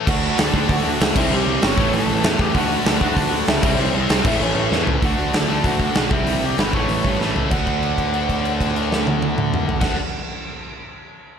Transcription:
0.07 picked electric bass D2, distorted electric guitar D3 A3 D4, lead electric guitar F#4 F#5, kick, crash
0.38 picked electric bass D2, lead electric guitar A4 A5, snare, open hi-hat
0.54 picked electric bass D2, distorted electric guitar D3 A3 D4, kick
0.69 picked electric bass D2, lead electric guitar F#4 F#5, kick, open hi-hat
0.84 picked electric bass D2
1.01 picked electric bass C#2, snare, open hi-hat
1.16 picked electric bass C2, distorted electric guitar C3 G3 C4, lead electric guitar E4 E5, kick, crash
1.31 picked electric bass C2, lead electric guitar G4 G5
1.47 picked electric bass C2
1.62 picked electric bass G1, distorted electric guitar C3 G3 C4, lead electric guitar C#5 C#6, snare, open hi-hat
1.78 picked electric bass A1, distorted electric guitar A2 E3 A3, kick
1.93 picked electric bass A1, lead electric guitar A4 A5, open hi-hat
2.08 picked electric bass A1
2.23 picked electric bass E2, distorted electric guitar A2 E3 A3, snare, open hi-hat
2.39 picked electric bass E2, lead electric guitar G4 G5, kick
2.55 picked electric bass D2, distorted electric guitar D3 A3 D4, lead electric guitar F#4 F#5, kick, open hi-hat
2.85 picked electric bass D2, lead electric guitar A4 A5, snare, open hi-hat
3.01 picked electric bass D2, distorted electric guitar D3 A3 D4, lead electric guitar F#4 F#5, kick
3.16 picked electric bass D2, kick, open hi-hat
3.32 picked electric bass D2
3.47 picked electric bass C#2, lead electric guitar E4 E5, snare, open hi-hat
3.62 picked electric bass C2, distorted electric guitar C3 G3 C4, lead electric guitar E4 E5, kick, crash
3.78 picked electric bass C2, lead electric guitar C4 C5
3.94 picked electric bass C2, lead electric guitar C4 C5
4.09 picked electric bass C2, distorted electric guitar C3 G3 C4, snare, open hi-hat
4.25 picked electric bass A1, distorted electric guitar A2 E3 A3, lead electric guitar E4 E5, kick, crash
4.40 picked electric bass A1, lead electric guitar C#4 C#5
4.55 picked electric bass A1
4.72 picked electric bass E2, distorted electric guitar A2 E3 A3, snare
4.87 picked electric bass C#2, floor tom
5.02 picked electric bass D2, distorted electric guitar D3 A3 D4, lead electric guitar F#4 F#5, kick, open hi-hat
5.18 picked electric bass D2
5.33 picked electric bass D2, lead electric guitar A4 A5, snare, open hi-hat
5.49 picked electric bass D2, distorted electric guitar D3 A3 D4
5.64 picked electric bass D2, lead electric guitar F#4 F#5, kick, open hi-hat
5.80 kick
5.95 picked electric bass B1, distorted electric guitar D3 A3 D4, snare, open hi-hat
6.11 picked electric bass C2, distorted electric guitar C3 G3 C4, lead electric guitar E4 E5, kick
6.26 picked electric bass C2, open hi-hat
6.42 picked electric bass C2, lead electric guitar G4 G5
6.57 picked electric bass G1, distorted electric guitar C3 G3 C4, lead electric guitar B4 B5, snare, open hi-hat
6.73 picked electric bass A1, distorted electric guitar A2 E3 A3, lead electric guitar C#5 C#6, kick
6.88 picked electric bass A1, open hi-hat
7.04 picked electric bass G2, kick
7.20 picked electric bass A1, distorted electric guitar A2 E3 A3, snare
7.36 picked electric bass C#2, floor tom
7.51 picked electric bass D2, distorted electric guitar D3 A3 D4, lead electric guitar F#5, kick, crash
7.67 kick, crash
7.83 crash
7.98 kick, crash
8.14 crash
8.29 kick, crash
8.45 crash
8.61 kick, crash
8.76 crash
8.92 snare
9.07 high tom
9.22 high tom
9.38 mid tom
9.54 mid tom
9.69 floor tom
9.81 picked electric bass D2, distorted electric guitar D3 A3, lead electric guitar F#5, kick, snare, crash
9.85 distorted electric guitar D4

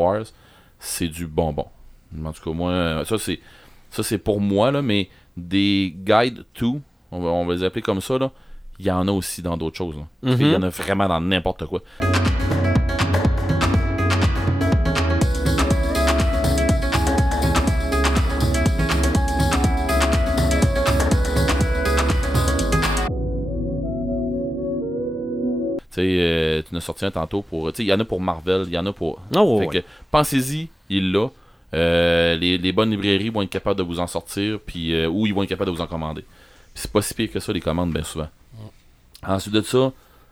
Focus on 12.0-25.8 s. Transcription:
Already playing: analog synth pad B3 C#4 E4 G#4 C#5, kora C#4 E4
12.02 sub bass F#2, kora G#4, djembe tone
12.15 clap
12.26 kora B4, kick, clap, mid tom, djembe tone
12.39 sub bass F#2, kora C#4, djembe bass
12.50 djembe slap, high conga, low conga
12.64 kora E4, djembe tone
12.75 sub bass E2, kick, low conga
12.89 kora C#4, djembe tone
13.00 sub bass F#2, clap, mid tom, high conga
13.13 kora C#4, djembe slap, djembe tone
13.25 sub bass F#2, kora C#4, kick, low conga
13.37 djembe slap
13.49 kora C#4, mid tom, djembe tone, high conga
13.62 sub bass F#2, clap, djembe slap, djembe bass
13.74 kora E4, kick, djembe tone, high conga, low conga
13.98 sub bass F#2, kora G#4, djembe tone
14.11 clap
14.23 kora B4, kick, clap, low conga
14.35 sub bass F#2, kora C#4, djembe slap, djembe tone
14.47 mid tom, low conga
14.61 kora E4, djembe tone
14.72 sub bass C#2, kick, high conga
14.85 kora C#4, high conga, djembe tone
14.96 sub bass E2, clap, high conga
15.10 kora C#4
15.21 sub bass C#2, analog synth pad B3 C#5, kora C#4, bansuri B4, kick, closed hi-hat, tambourine, low conga
15.35 closed hi-hat, tambourine, djembe tone
15.45 kora C#4, mid tom, tambourine, high conga
15.59 sub bass C#2, bansuri E5, clap, closed hi-hat, djembe tone, djembe bass
15.64 bansuri C#5
15.70 kora E4, kick, closed hi-hat, tambourine, high conga
15.83 tambourine, djembe tone
15.95 sub bass C#2, kora G#4, bansuri E5, tambourine
16.08 clap, closed hi-hat, tambourine
16.18 kora B4, kick, clap, closed hi-hat, mid tom, tambourine, djembe tone
16.33 sub bass C#2, kora C#4, tambourine, djembe bass
16.44 tambourine, djembe slap, djembe tone, high conga, low conga
16.58 kora E4, closed hi-hat, tambourine
16.68 sub bass B1, bansuri E5, kick, closed hi-hat, tambourine, djembe tone, low conga
16.82 kora C#4, tambourine
16.93 sub bass C#2, bansuri G#5, clap, mid tom, tambourine, high conga
17.07 kora C#4, closed hi-hat, tambourine, djembe slap, djembe tone
17.18 sub bass C#2, kora C#4, kick, closed hi-hat, tambourine, low conga
17.31 closed hi-hat, tambourine, djembe slap, djembe tone
17.42 kora C#4, mid tom, tambourine, high conga
17.56 sub bass C#2, clap, closed hi-hat, tambourine, djembe slap, djembe tone, djembe bass
17.67 kora E4, kick, closed hi-hat, tambourine, high conga, low conga
17.80 tambourine
17.91 sub bass C#2, kora G#4, tambourine, djembe tone
18.05 clap, closed hi-hat, tambourine
18.17 kora B4, kick, clap, closed hi-hat, tambourine, djembe tone, low conga
18.29 sub bass C#2, kora C#4, tambourine, djembe slap
18.40 mid tom, tambourine, djembe tone, low conga
18.54 kora E4, closed hi-hat, tambourine
18.65 sub bass B1, kick, closed hi-hat, tambourine, high conga
18.78 kora C#4, tambourine, high conga, djembe tone
18.90 sub bass C#2, clap, tambourine, high conga
19.03 kora C#4, closed hi-hat, tambourine, djembe tone
19.15 sub bass C#2, kora C#4, bansuri G#5, kick, closed hi-hat, tambourine, low conga
19.28 closed hi-hat, tambourine, djembe tone
19.39 kora C#4, mid tom, tambourine, high conga
19.53 sub bass C#2, bansuri F#5, clap, closed hi-hat, djembe bass
19.64 kora E4, kick, closed hi-hat, tambourine, high conga, djembe tone
19.77 tambourine
19.89 sub bass C#2, kora G#4, bansuri E5, tambourine, djembe tone
20.02 clap, closed hi-hat
20.13 kora B4, kick, clap, closed hi-hat, mid tom, tambourine, djembe tone
20.26 sub bass C#2, kora C#4, tambourine, djembe bass
20.37 tambourine, djembe slap, high conga, low conga
20.51 kora E4, closed hi-hat, tambourine, djembe tone
20.62 sub bass B1, bansuri C#5, kick, closed hi-hat, tambourine, low conga
20.75 kora C#4, tambourine, djembe tone
20.87 sub bass C#2, clap, mid tom, tambourine, high conga
21.00 kora C#4, closed hi-hat, tambourine, djembe slap, djembe tone
21.11 sub bass C#2, kora C#4, bansuri B4, kick, closed hi-hat, tambourine, low conga
21.25 closed hi-hat, tambourine, djembe slap
21.36 kora C#4, mid tom, tambourine, djembe tone, high conga
21.49 sub bass C#2, clap, closed hi-hat, djembe slap, djembe bass
21.60 kora E4, kick, closed hi-hat, tambourine, djembe tone, high conga, low conga
21.75 tambourine
21.85 sub bass C#2, kora G#4, tambourine, djembe tone
21.98 clap, closed hi-hat, tambourine
22.09 kora B4, kick, clap, closed hi-hat, tambourine, low conga
22.23 sub bass C#2, kora C#4, closed hi-hat, tambourine, djembe slap, djembe tone
22.34 kora G#3, mid tom, tambourine, low conga
22.48 kora C#4, closed hi-hat, tambourine, djembe tone
22.59 sub bass G#1, closed hi-hat, tambourine, high conga
22.72 kora G#4, closed hi-hat, tambourine, djembe tone, high conga
22.83 sub bass G#1, clap, tambourine, high conga
22.97 kora F#4, closed hi-hat, tambourine
23.08 analog synth pad B3 C#4 E4 F#4 C#5, bansuri B4, impact
23.32 tambourine
23.46 analog polysynth B3 E4 F#4 C#5, bansuri C#5, tambourine
23.58 tambourine
23.82 bansuri E5, tambourine
23.95 tambourine
24.07 analog polysynth B3 E4 F#4 C#5, bansuri E5, tambourine
24.20 tambourine
24.31 bansuri C#5, tambourine
24.45 tambourine
24.56 bansuri C#5, tambourine
24.69 analog polysynth B3 E4 F#4 C#5, tambourine
24.80 bansuri A#4, tambourine
24.94 tambourine
24.99 bansuri B4
25.05 tambourine
25.19 tambourine
25.29 tambourine
25.43 analog polysynth B3 E4 F#4 C#5, tambourine
25.54 tambourine
25.68 tambourine

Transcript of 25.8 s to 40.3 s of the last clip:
sais, euh, tu en as sorti un tantôt pour. Tu sais, il y en a pour Marvel, il y en a pour. Oh, ouais. pensez-y, il là. Euh, les, les bonnes librairies vont être capables de vous en sortir, puis euh, ou ils vont être capables de vous en commander. C'est pas si pire que ça, les commandes, bien souvent. Ensuite de ça,